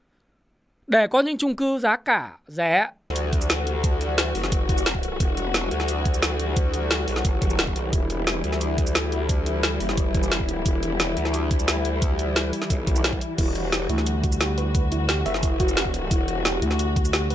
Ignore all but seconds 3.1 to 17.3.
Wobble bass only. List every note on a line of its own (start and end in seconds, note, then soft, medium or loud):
3.10 4.34 D2 loud
4.35 5.19 F#1 medium
5.20 5.70 E1 loud
5.71 7.06 D2 medium
7.08 7.23 B1 loud
7.25 7.57 G1 loud
7.59 7.75 E1 loud
7.76 7.92 B1 medium
7.93 8.43 E1 medium
8.44 9.79 D2 loud
9.80 10.64 F#1 loud
10.66 11.15 E1 loud
11.17 12.52 D2 loud
12.70 13.20 B1 loud
13.38 13.88 E1 loud
15.26 16.10 F#1 loud
16.11 16.61 E1 loud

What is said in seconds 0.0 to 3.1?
Để có những chung cư giá cả rẻ,